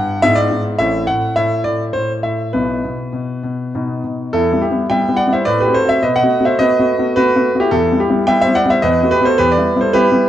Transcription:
Already playing: G2 B3 E4 F#5
0.22 G#2 B3 E4 E5
0.35 D5
0.51 G#2
0.79 A1 A2 C4 E4 E5
1.07 A2 F#5
1.36 A2 E5
1.64 A2 D5
1.93 A2 C5
2.23 A2 E5
2.53 B1 B2 B3 E4 B4
2.84 B2
3.13 B2
3.43 B2
3.75 B2 B3 D#4
4.04 B2
4.33 E2 E4 A4
4.52 G3 B3 E4
4.62 E4 G4
4.71 G3 B3 E4
4.90 G3 B3 E4 E5 G5
5.08 G3 B3 E4
5.17 D5 F#5
5.27 G3 B3 E4
5.33 C5 E5
5.45 A2 B4 D5
5.60 G4 B4
5.66 A3 C4 F#4
5.74 A4 C5
5.84 A3 C4 F#4
5.89 C5 E5
6.03 B2 B4 D#5
6.16 D#5 F#5
6.22 A3 B3 F#4
6.40 A3 B3 F#4
6.45 C5 E5
6.59 A3 B3 F#4 B4 D#5
6.79 A3 B3 F#4
6.98 A3 B3 F#4
7.16 A3 B3 F#4 B4
7.35 A3 B3 F#4
7.55 A3 B3 F#4
7.60 E4 G4
7.71 E2 E4 A4
7.92 G3 B3 E4
8.00 E4 G4
8.09 G3 B3 E4
8.27 G3 B3 E4 E5 G5
8.41 C5 E5
8.47 G3 B3 E4
8.55 D5 F#5
8.65 G3 B3 E4
8.70 C5 E5
8.82 E2 B4 D#5
9.03 A3 B3 F#4
9.11 G4 B4
9.20 A3 B3 F#4
9.25 A4 C5
9.38 E2 G4 B4
9.52 B4 D5
9.57 G3 B3 E4
9.76 G3 B3 E4
9.81 A4 C5
9.93 G3 B3 E4 G4 B4
10.12 G3 B3 E4

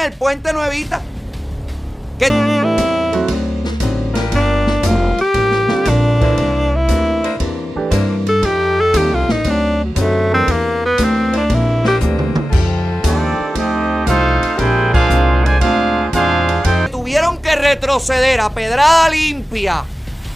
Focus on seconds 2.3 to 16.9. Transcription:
Already playing: A2 G3 C4 D4 E4 A4
2.30 E4
2.61 E3 A3 D4 E4 G4
2.76 E2 A2 G3 C4 E4, kick, hi-hat pedal, ride
3.12 F#3 A3 C4 F#4, ride
3.28 D2 D3 F#3 C4, kick, ride
3.32 D#4
3.65 snare
3.80 A1 D3 F#3 C4 D#4, kick, hi-hat pedal, ride
4.13 G3 D4 F4 A#4, snare, ride
4.31 G1 G2 F3 A#3 D4, kick, ride
4.36 D4
4.67 snare
4.82 F1 G2 F3 A#3 D4, kick, hi-hat pedal, ride
4.87 F4
5.18 G4, muted upright bass stroke, ride
5.34 A1 G2 F3 A#3, kick, ride
5.38 D4
5.51 snare
5.68 D3 G3 C4 F4, muted upright bass stroke, snare
5.85 A#1 G2 F3 A#3 D4, kick, snare, hi-hat pedal, ride
6.20 E3 A3 A#3 D4 E4 C5, kick, ride
6.37 C2 C3 E3 A#3 D4, kick, ride
6.76 E4
6.88 D2 C3 E3 A#3 D4, kick, hi-hat pedal, ride
7.22 A#3 D4 E4 C5, ride
7.39 E2 C3 E3 A#3 D4, kick, ride
7.75 E3 A3 D4 G4, muted upright bass stroke
7.90 G2 C3 E3 A#3 D4 E4 C5, kick, hi-hat pedal, ride
8.26 A4, ride
8.41 F2 F3 G3 A3 D#4 F4 A4, kick, ride
8.45 G4
8.80 A4
8.94 D#2 F3 G3 A3 C4 D#4 F4 G4 A4, kick, hi-hat pedal, ride
9.11 C2 F4
9.29 A1 D#4, snare
9.44 D2 D3 F#3 C4 D#4, kick, ride
9.50 D4
9.85 F#3
9.95 F#2 D3 F#3 C4 D#4, kick, hi-hat pedal, ride
10.01 A3
10.32 E3 A3 C4 D4 A#4
10.46 E2 C3 E3 A#3 D4, kick, ride
10.51 A#3
10.85 B3
10.98 D2 C3 E3 A#3 D4, kick, hi-hat pedal, ride
11.03 C4
11.32 A#3 D4 E4 C5, ride
11.37 D4
11.49 A#1 C3 E3 A#3 D4, kick, ride
11.55 E4
11.83 A#3 D4 E4 C5, snare
11.88 G4
12.01 D2 C3 E3 A3 A#3 D4 G4, hi-hat pedal
12.19 mid tom
12.35 muted upright bass stroke, mid tom
12.49 F2 F3 G3 A3 C4 F4 A4, kick, crash
12.53 D#4 G4
13.03 D#2 D#3 F3 A3 C4 D4 D#4 G4 A4 D5, kick, hi-hat pedal, ride
13.39 muted upright bass stroke
13.54 D2 F3 A3 C4 D#4 G4 A4 D#5, kick, ride
14.06 C2 F3 A3 C4 D#4 F4 G4 A4 C5 F5, kick, hi-hat pedal, ride
14.43 muted upright bass stroke, ride
14.56 A#1 A#2 G#3 C4 D4 E4 G4 G#4 A#4 C5 G5, kick, ride
14.92 G#3 D4 F4 G#4 C5 F5, kick, crash
15.10 C2 A#2 G#3 C4 D4, hi-hat pedal
15.44 D3 F3 G#3 F4 C5 D5 G#5, ride
15.60 D2 A#2 G#3 D4 F4 G#4 C5 F5, kick, ride
15.64 C4 D4
16.12 E2 A#2 G#3 C4 D4 F4 G#4 C5 F5, kick, hi-hat pedal, ride
16.49 ride
16.64 F2 F3 G3 A3 C4 D#4 F4 G4 A4 C5 G5, kick, ride
16.69 G4

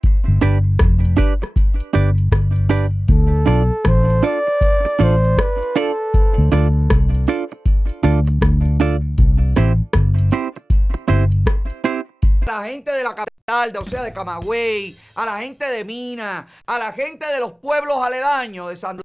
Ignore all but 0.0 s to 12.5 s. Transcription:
0.03 kick, closed hi-hat
0.28 G1
0.41 G1 D4 G4 B4 D5, cross-stick, closed hi-hat
0.79 F1, kick, cross-stick, closed hi-hat
1.05 closed hi-hat
1.17 D4 G4 B4 D5, kick, closed hi-hat
1.42 muted clean electric guitar stroke, cross-stick, closed hi-hat
1.56 kick, closed hi-hat
1.80 closed hi-hat
1.93 G1 D4 G4 B4 D5, closed hi-hat
2.18 closed hi-hat
2.32 G1, kick, cross-stick, closed hi-hat
2.56 closed hi-hat
2.69 D4 G4 B4 D5, open hi-hat
3.08 D2 A4, kick, closed hi-hat
3.46 B1 D4 F4 A4 D5, cross-stick, closed hi-hat
3.85 A1 C5, kick, cross-stick, closed hi-hat
4.10 closed hi-hat
4.23 D4 F4 A4 D5, closed hi-hat
4.47 muted clean electric guitar stroke, closed hi-hat
4.61 kick, closed hi-hat
4.85 muted clean electric guitar stroke, closed hi-hat
4.99 A1 D4 F4 A4 D5, closed hi-hat
5.03 C5
5.24 closed hi-hat
5.37 kick, cross-stick, closed hi-hat
5.42 B4
5.62 closed hi-hat
5.76 D4 F4 A4 D5, closed hi-hat
6.14 kick, closed hi-hat
6.38 D2
6.52 D2 D4 F4 A4 D5, cross-stick, closed hi-hat
6.90 C2, kick, cross-stick, closed hi-hat
7.15 closed hi-hat
7.27 D4 F4 A4 D5, closed hi-hat
7.51 muted clean electric guitar stroke, closed hi-hat
7.66 kick, closed hi-hat
7.89 closed hi-hat
8.03 D2 D4 F4 A4 D5, closed hi-hat
8.27 muted clean electric guitar stroke, closed hi-hat
8.41 D2, kick, cross-stick, closed hi-hat
8.65 closed hi-hat
8.80 D4 F4 A4 D5, closed hi-hat
9.18 C2, kick, closed hi-hat
9.56 A1 C4 E4 G4 C5, cross-stick, closed hi-hat
9.93 G1, kick, cross-stick, closed hi-hat
10.18 closed hi-hat
10.31 C4 E4 G4 C5, closed hi-hat
10.55 muted clean electric guitar stroke, closed hi-hat
10.70 kick, closed hi-hat
10.94 muted clean electric guitar stroke, closed hi-hat
11.08 G1 C4 E4 G4 C5, closed hi-hat
11.32 closed hi-hat
11.46 kick, cross-stick, closed hi-hat
11.70 closed hi-hat
11.84 C4 E4 G4 C5, closed hi-hat
12.22 kick, closed hi-hat

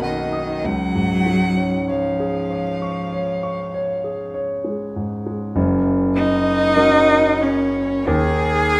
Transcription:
Already playing: B1 F#2 A#3 F#4 A#4 D#5
0.02 D#3 D#5 F#5
0.33 D#6
0.64 C#2 F#3 F#5
0.95 G#2
1.26 G#3
1.57 C#4
1.88 F3 C#5 F5
2.20 G#4
2.51 C#5
2.82 C#6
3.13 C#5
3.43 C#6
3.74 C#5
4.04 G#4
4.34 C#5
4.64 G#3
4.96 G#2
5.27 G#3
5.56 F#1 F#2
6.15 D#4 D#5
6.76 F#3 C#4 A#4
7.40 C#4 C#5
8.06 D#2 D#3 G#4 G#5

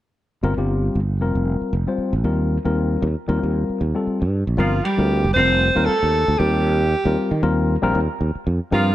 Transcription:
0.43 G1 G3 C4 F4 A#4
0.57 G1 G3 C4 F4 G4
0.95 G1
1.21 F1 G3 C4 F4 A#4
1.35 F1
1.61 muted fretless electric bass stroke
1.73 F1
1.87 G3 C4 F4 C5
1.98 muted fretless electric bass stroke
2.13 A#1
2.24 D#2 G3 C4 F4 A#4
2.65 D#2 G3 C4 F4 A#4
3.02 D#2
3.28 D#2 G3 C4 F4 A#4
3.43 D#2
3.70 muted fretless electric bass stroke
3.81 D#2
3.94 G3 C4 F4 A4
4.07 muted fretless electric bass stroke
4.22 G2
4.31 F4 A4
4.47 A#1
4.57 G1 F3 G3 C4 F4 A#4
4.83 G3 F4 G4
4.97 D2 G3 C4 F4 A#4
5.24 G1
5.34 F1 G3 C4 F4 A#4 C5
5.75 D#2 G3 C4 F4 A#4
5.85 A3 A4, muted fretless electric bass stroke
6.03 D#2 F4 G4
6.28 D2
6.39 D#2 G3 C4 F4 G4 A#4
6.91 F4 A#4
7.05 D#2 G3 C4 F4 A#4
7.31 D#3
7.42 D#2 G3 C4 F4 A#4
7.82 A#1 G3 C4 F4 A#4
7.95 D#2
8.08 F4 A#4
8.21 D#2
8.35 muted fretless electric bass stroke
8.47 F2
8.71 G2 F3 G3 C4 F4 A#4

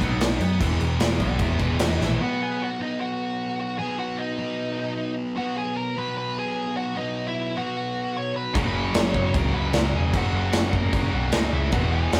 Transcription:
0.00 B1 B2 F#3 B3 D#4, kick, crash
0.20 B1 B2 F#3, snare, crash
0.40 F#2 B2 F#3, crash
0.60 E1 E2 B2 E3 G#3 B3, kick, crash
0.79 E1 E2 B2 E3 G#3, crash
0.99 E1 E2 B2 E3 G#3 B3, snare, crash
1.19 B1 E2 B2 E3 G#3 D5 F#5, kick, crash
1.39 E1 E2 B2 E3 G#3 G#4 E5, kick, crash
1.59 E1 E2 B2 E3 G#3 B3 B4, kick, crash
1.79 E1 E2 B2 E3 G#3 D#4 D#5, snare, crash
2.00 A#1 E2 B2 E3 G#3 E4 E5, snare
2.19 B2 F#3 B3 F#4 F#5
2.42 G#4 G#5
2.62 F#4 F#5
2.79 B2 F#3 B3 D#4
2.83 D#5
3.00 F#4 F#5
3.59 F#4 F#5
3.78 B2 F#3 B3 G#4 G#5
3.99 F#4 F#5
4.17 D#4 D#5
4.38 B2 F#3 B3
5.36 B2 F#3 B3 F#4 F#5
5.57 G#4 G#5
5.76 A#4 A#5
5.96 B2 F#3 B3 B4 B5
6.17 B4 B5
6.38 G#4 G#5
6.77 F#4 F#5
6.96 B2 F#3 B3 D#4 D#5
7.28 E4 E5
7.56 B2 F#3 B3 F#4 F#5
8.17 C#5 C#6
8.36 B4 B5
8.54 F#1 F#2 C#3 F#3 A#3 C#4 F#4 A#4 A#5, kick, crash
8.67 B4 B5
8.94 F#1 C#5 C#6, snare, crash
9.14 F#1 F#2 C#3 F#3, kick
9.26 C#5 C#6
9.34 C#2 A#4 A#5, kick, crash
9.53 C#2 F#2 C#3 F#3 A#3 C#4 F#4 B4 B5
9.73 C#2 F#2 C#3 F#3 A#3 C#4 F#4 A#4 A#5, snare, crash
9.93 E1 G#4 G#5
10.13 F#1 F#2 C#3 F#3 A#3 C#4 F#4 F#5, kick, crash
10.17 F#4
10.33 F#1
10.53 F#1, snare, crash
10.73 F#2 C#3 F#3 A#4 A#5, kick
10.93 F#1 A#4 A#5, kick, crash
11.13 B1 F#2 C#3 F#3 A#3 C#4 F#4 F#5
11.32 C#2 F#2 C#3 F#3 D#4 D#5, snare, crash
11.36 A#3 C#4 F#4
11.53 C#2 E4 E5
11.72 E1 E2 B2 E3 G#3 B3 F#4 F#5, kick, crash
11.76 E4
11.92 G#4 G#5
12.13 E1, snare, crash

